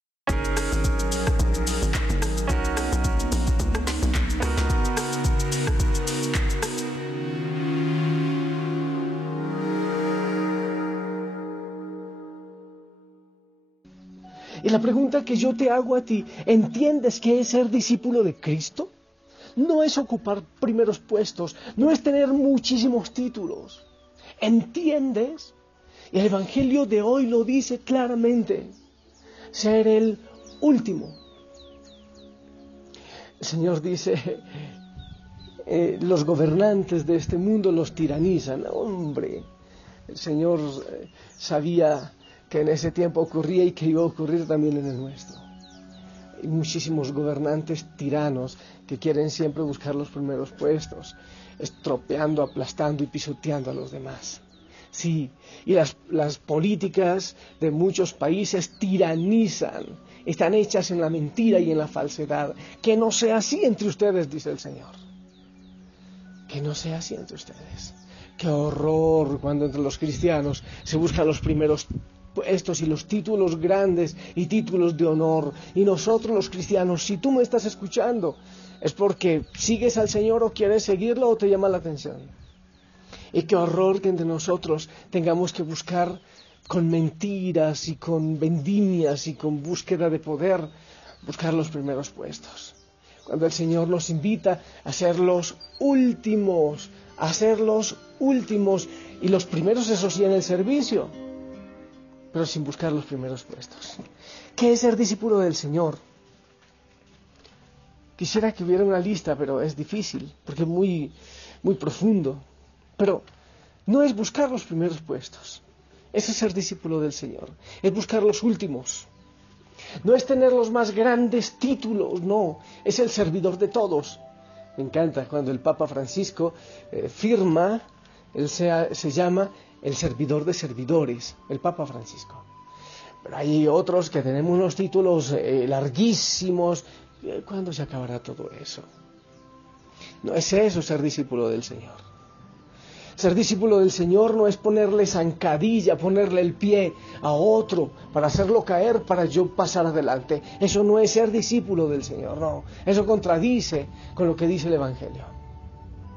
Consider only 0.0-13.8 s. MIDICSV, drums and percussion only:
0, 0, Header, 1, 2, 480
1, 0, Start_track
1, 0, Key_signature, 6, "major"
1, 0, Tempo, 550459
1, 255, Time_signature, 4, 2, 24, 8
1, 12074, End_track
2, 0, Start_track
2, 0, Title_t, "Drums"
2, 256, Note_on_c, 9, 36, 119
2, 256, Note_on_c, 9, 82, 80
2, 343, Note_off_c, 9, 36, 0
2, 344, Note_off_c, 9, 82, 0
2, 388, Note_on_c, 9, 82, 54
2, 476, Note_off_c, 9, 82, 0
2, 495, Note_on_c, 9, 37, 88
2, 496, Note_on_c, 9, 46, 60
2, 496, Note_on_c, 9, 82, 100
2, 582, Note_off_c, 9, 37, 0
2, 583, Note_off_c, 9, 46, 0
2, 583, Note_off_c, 9, 82, 0
2, 631, Note_on_c, 9, 82, 51
2, 718, Note_off_c, 9, 82, 0
2, 736, Note_on_c, 9, 36, 92
2, 736, Note_on_c, 9, 82, 75
2, 823, Note_off_c, 9, 36, 0
2, 823, Note_off_c, 9, 82, 0
2, 867, Note_on_c, 9, 82, 57
2, 954, Note_off_c, 9, 82, 0
2, 975, Note_on_c, 9, 46, 52
2, 975, Note_on_c, 9, 82, 84
2, 1063, Note_off_c, 9, 46, 0
2, 1063, Note_off_c, 9, 82, 0
2, 1107, Note_on_c, 9, 37, 90
2, 1107, Note_on_c, 9, 82, 55
2, 1110, Note_on_c, 9, 36, 100
2, 1194, Note_off_c, 9, 37, 0
2, 1194, Note_off_c, 9, 82, 0
2, 1198, Note_off_c, 9, 36, 0
2, 1216, Note_on_c, 9, 36, 114
2, 1216, Note_on_c, 9, 82, 80
2, 1303, Note_off_c, 9, 36, 0
2, 1304, Note_off_c, 9, 82, 0
2, 1346, Note_on_c, 9, 82, 60
2, 1433, Note_off_c, 9, 82, 0
2, 1457, Note_on_c, 9, 46, 57
2, 1457, Note_on_c, 9, 82, 94
2, 1544, Note_off_c, 9, 46, 0
2, 1544, Note_off_c, 9, 82, 0
2, 1591, Note_on_c, 9, 82, 51
2, 1678, Note_off_c, 9, 82, 0
2, 1695, Note_on_c, 9, 39, 91
2, 1697, Note_on_c, 9, 36, 92
2, 1698, Note_on_c, 9, 82, 75
2, 1782, Note_off_c, 9, 39, 0
2, 1784, Note_off_c, 9, 36, 0
2, 1786, Note_off_c, 9, 82, 0
2, 1829, Note_on_c, 9, 82, 53
2, 1916, Note_off_c, 9, 82, 0
2, 1937, Note_on_c, 9, 37, 93
2, 1939, Note_on_c, 9, 46, 57
2, 1939, Note_on_c, 9, 82, 97
2, 2025, Note_off_c, 9, 37, 0
2, 2026, Note_off_c, 9, 46, 0
2, 2026, Note_off_c, 9, 82, 0
2, 2071, Note_on_c, 9, 82, 56
2, 2158, Note_off_c, 9, 82, 0
2, 2176, Note_on_c, 9, 36, 124
2, 2177, Note_on_c, 9, 82, 83
2, 2263, Note_off_c, 9, 36, 0
2, 2264, Note_off_c, 9, 82, 0
2, 2308, Note_on_c, 9, 82, 53
2, 2395, Note_off_c, 9, 82, 0
2, 2415, Note_on_c, 9, 37, 93
2, 2416, Note_on_c, 9, 46, 59
2, 2416, Note_on_c, 9, 82, 102
2, 2503, Note_off_c, 9, 37, 0
2, 2503, Note_off_c, 9, 46, 0
2, 2503, Note_off_c, 9, 82, 0
2, 2550, Note_on_c, 9, 82, 55
2, 2637, Note_off_c, 9, 82, 0
2, 2655, Note_on_c, 9, 36, 96
2, 2655, Note_on_c, 9, 82, 77
2, 2742, Note_off_c, 9, 36, 0
2, 2742, Note_off_c, 9, 82, 0
2, 2787, Note_on_c, 9, 82, 57
2, 2874, Note_off_c, 9, 82, 0
2, 2895, Note_on_c, 9, 46, 50
2, 2895, Note_on_c, 9, 82, 87
2, 2982, Note_off_c, 9, 46, 0
2, 2982, Note_off_c, 9, 82, 0
2, 3027, Note_on_c, 9, 82, 55
2, 3030, Note_on_c, 9, 36, 98
2, 3114, Note_off_c, 9, 82, 0
2, 3117, Note_off_c, 9, 36, 0
2, 3136, Note_on_c, 9, 36, 115
2, 3136, Note_on_c, 9, 82, 86
2, 3223, Note_off_c, 9, 36, 0
2, 3223, Note_off_c, 9, 82, 0
2, 3266, Note_on_c, 9, 82, 60
2, 3267, Note_on_c, 9, 37, 107
2, 3354, Note_off_c, 9, 82, 0
2, 3355, Note_off_c, 9, 37, 0
2, 3376, Note_on_c, 9, 38, 61
2, 3377, Note_on_c, 9, 46, 55
2, 3377, Note_on_c, 9, 82, 97
2, 3463, Note_off_c, 9, 38, 0
2, 3465, Note_off_c, 9, 46, 0
2, 3465, Note_off_c, 9, 82, 0
2, 3511, Note_on_c, 9, 82, 51
2, 3598, Note_off_c, 9, 82, 0
2, 3616, Note_on_c, 9, 39, 88
2, 3617, Note_on_c, 9, 36, 87
2, 3619, Note_on_c, 9, 82, 74
2, 3704, Note_off_c, 9, 36, 0
2, 3704, Note_off_c, 9, 39, 0
2, 3707, Note_off_c, 9, 82, 0
2, 3749, Note_on_c, 9, 82, 52
2, 3836, Note_off_c, 9, 82, 0
2, 3858, Note_on_c, 9, 37, 93
2, 3859, Note_on_c, 9, 46, 61
2, 3859, Note_on_c, 9, 82, 94
2, 3945, Note_off_c, 9, 37, 0
2, 3946, Note_off_c, 9, 46, 0
2, 3946, Note_off_c, 9, 82, 0
2, 3990, Note_on_c, 9, 38, 70
2, 3991, Note_on_c, 9, 82, 59
2, 4077, Note_off_c, 9, 38, 0
2, 4078, Note_off_c, 9, 82, 0
2, 4095, Note_on_c, 9, 36, 120
2, 4096, Note_on_c, 9, 82, 80
2, 4183, Note_off_c, 9, 36, 0
2, 4184, Note_off_c, 9, 82, 0
2, 4227, Note_on_c, 9, 82, 54
2, 4314, Note_off_c, 9, 82, 0
2, 4334, Note_on_c, 9, 37, 94
2, 4335, Note_on_c, 9, 46, 60
2, 4335, Note_on_c, 9, 82, 98
2, 4421, Note_off_c, 9, 37, 0
2, 4422, Note_off_c, 9, 46, 0
2, 4422, Note_off_c, 9, 82, 0
2, 4469, Note_on_c, 9, 82, 54
2, 4557, Note_off_c, 9, 82, 0
2, 4574, Note_on_c, 9, 82, 77
2, 4575, Note_on_c, 9, 36, 90
2, 4661, Note_off_c, 9, 82, 0
2, 4662, Note_off_c, 9, 36, 0
2, 4706, Note_on_c, 9, 82, 57
2, 4793, Note_off_c, 9, 82, 0
2, 4814, Note_on_c, 9, 46, 50
2, 4814, Note_on_c, 9, 82, 84
2, 4902, Note_off_c, 9, 46, 0
2, 4902, Note_off_c, 9, 82, 0
2, 4946, Note_on_c, 9, 37, 93
2, 4946, Note_on_c, 9, 82, 55
2, 4950, Note_on_c, 9, 36, 94
2, 5033, Note_off_c, 9, 37, 0
2, 5033, Note_off_c, 9, 82, 0
2, 5037, Note_off_c, 9, 36, 0
2, 5055, Note_on_c, 9, 36, 112
2, 5056, Note_on_c, 9, 82, 81
2, 5143, Note_off_c, 9, 36, 0
2, 5143, Note_off_c, 9, 82, 0
2, 5186, Note_on_c, 9, 82, 60
2, 5273, Note_off_c, 9, 82, 0
2, 5297, Note_on_c, 9, 46, 56
2, 5297, Note_on_c, 9, 82, 99
2, 5384, Note_off_c, 9, 46, 0
2, 5384, Note_off_c, 9, 82, 0
2, 5431, Note_on_c, 9, 82, 51
2, 5518, Note_off_c, 9, 82, 0
2, 5535, Note_on_c, 9, 39, 91
2, 5536, Note_on_c, 9, 36, 94
2, 5538, Note_on_c, 9, 82, 72
2, 5622, Note_off_c, 9, 39, 0
2, 5624, Note_off_c, 9, 36, 0
2, 5625, Note_off_c, 9, 82, 0
2, 5668, Note_on_c, 9, 82, 53
2, 5755, Note_off_c, 9, 82, 0
2, 5777, Note_on_c, 9, 37, 94
2, 5778, Note_on_c, 9, 46, 56
2, 5778, Note_on_c, 9, 82, 103
2, 5864, Note_off_c, 9, 37, 0
2, 5866, Note_off_c, 9, 46, 0
2, 5866, Note_off_c, 9, 82, 0
2, 5911, Note_on_c, 9, 82, 57
2, 5998, Note_off_c, 9, 82, 0
2, 12074, End_track
0, 0, End_of_file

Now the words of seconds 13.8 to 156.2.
Y la pregunta que yo te hago a ti, ¿entiendes qué es ser discípulo de Cristo? No es ocupar primeros puestos, no es tener muchísimos títulos. ¿Entiendes? Y el Evangelio de hoy lo dice claramente. Ser el último. El Señor dice, eh, los gobernantes de este mundo los tiranizan. Hombre, el Señor eh, sabía que en ese tiempo ocurría y que iba a ocurrir también en el nuestro. Muchísimos gobernantes tiranos que quieren siempre buscar los primeros puestos, estropeando, aplastando y pisoteando a los demás. Sí, y las, las políticas de muchos países tiranizan, están hechas en la mentira y en la falsedad. Que no sea así entre ustedes, dice el Señor. Que no sea así entre ustedes. Qué horror cuando entre los cristianos se buscan los primeros puestos y los títulos grandes y títulos de honor. Y nosotros los cristianos, si tú me estás escuchando, es porque sigues al Señor o quieres seguirlo o te llama la atención. Y qué horror que entre nosotros tengamos que buscar con mentiras y con vendimias y con búsqueda de poder, buscar los primeros puestos. Cuando el Señor nos invita a ser los últimos, a ser los últimos y los primeros, eso sí, en el servicio, pero sin buscar los primeros puestos. ¿Qué es ser discípulo del Señor? Quisiera que hubiera una lista, pero es difícil, porque es muy, muy profundo. Pero no es buscar los primeros puestos, es ser discípulo del Señor, es buscar los últimos. No es tener los más grandes títulos, no, es el servidor de todos. Me encanta cuando el Papa Francisco eh, firma, él se, se llama el servidor de servidores, el Papa Francisco. Pero hay otros que tenemos unos títulos eh, larguísimos, ¿Cuándo se acabará todo eso? No es eso ser discípulo del Señor. Ser discípulo del Señor no es ponerle zancadilla, ponerle el pie a otro para hacerlo caer para yo pasar adelante. Eso no es ser discípulo del Señor, no. Eso contradice con lo que dice el Evangelio.